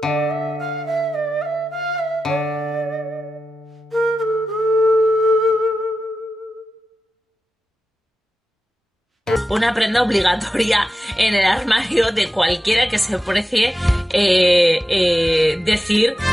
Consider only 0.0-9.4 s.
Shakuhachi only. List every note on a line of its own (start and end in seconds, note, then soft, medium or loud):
0.03 0.08 E5 medium
0.07 0.32 D5 medium
0.30 0.59 E5 medium
0.59 0.85 F5 medium
0.86 1.16 E5 medium
1.14 1.43 D5 medium
1.41 1.70 E5 medium
1.41 1.46 F5 medium
1.70 2.00 F5 medium
1.98 2.27 E5 medium
2.27 3.33 D5 medium
3.92 4.17 A#4 medium
4.18 4.44 A4 medium
4.18 4.23 A#4 medium
4.47 6.59 A4 loud
9.28 9.36 A#4 loud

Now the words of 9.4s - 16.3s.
una prenda obligatoria en el armario de cualquiera que se precie eh, eh, decir